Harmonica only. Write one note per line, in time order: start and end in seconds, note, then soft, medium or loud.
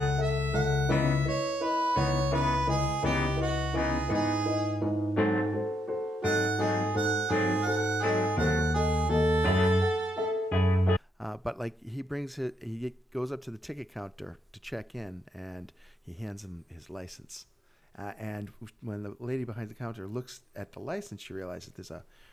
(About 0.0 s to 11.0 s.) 0.00 0.23 F#5 medium
0.22 0.58 E5 medium
0.56 0.93 F#5 medium
0.92 1.25 E5 loud
1.28 1.65 C#5 medium
1.63 2.00 B4 medium
1.98 2.32 C#5 loud
2.34 2.68 B4 medium
2.70 3.03 G#4 loud
3.05 3.39 G4 medium
3.42 3.79 F#4 medium
3.77 4.10 G#4 medium
4.14 4.81 G#4 loud
6.25 6.64 F#5 loud
6.62 6.95 G#4 medium
6.97 7.34 F#5 loud
7.32 7.68 G#4 medium
7.67 8.04 F#5 loud
8.03 8.37 G#4 medium
8.38 8.72 F#5 medium
8.74 9.11 G#4 medium
9.09 10.47 A4 loud